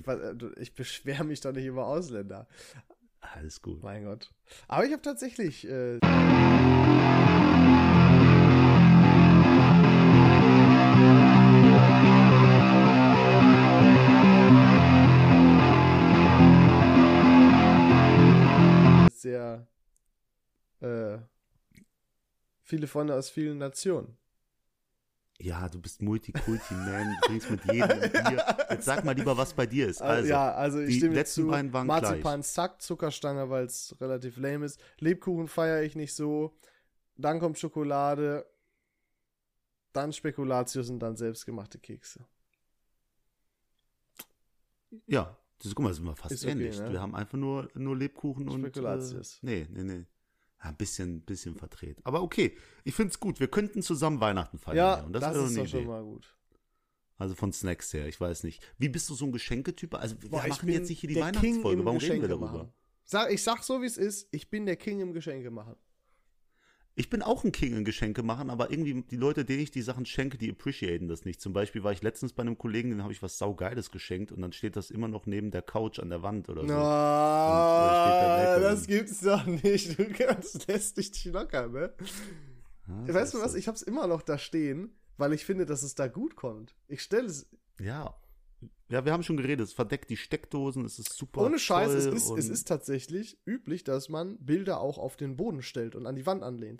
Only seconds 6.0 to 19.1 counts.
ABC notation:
X:1
M:4/4
L:1/16
Q:1/4=110
K:Cmix
V:1 name="Distorted electric guitar" clef=bass
[F,,C,F,]2 [F,,C,F,]2 [F,,C,F,]2 [F,,C,F,] [C,F,]2 [C,F,] [F,,C,F,] [C,F,] [F,,C,F,]2 [F,,C,F,] [C,F,] | [F,,C,F,]2 [F,,C,F,]2 [F,,C,F,]2 [F,,C,F,] [C,F,]2 [C,F,] [F,,C,F,] [C,F,] [F,,C,F,]2 [F,,C,F,] [C,F,] | [C,G,C]2 [C,G,C]2 [C,G,C]2 [C,G,C] [G,C]2 [G,C] [C,G,C] [G,C] [C,G,C]2 [C,G,C] [G,C] | [C,G,C]2 [C,G,C]2 [C,G,C]2 [C,G,C] [G,C]2 [G,C] [C,G,C] [G,C] [C,G,C]2 [C,G,C] [G,C] |
[F,,C,F,]2 [F,,C,F,]2 [F,,C,F,]2 [F,,C,F,] [C,F,]2 [C,F,] [F,,C,F,] [C,F,] [F,,C,F,]2 [F,,C,F,] [C,F,] | [F,,C,F,]2 [F,,C,F,]2 [F,,C,F,]2 [F,,C,F,] [C,F,]2 [C,F,] [F,,C,F,] [C,F,] [F,,C,F,]2 [F,,C,F,] [C,F,] |]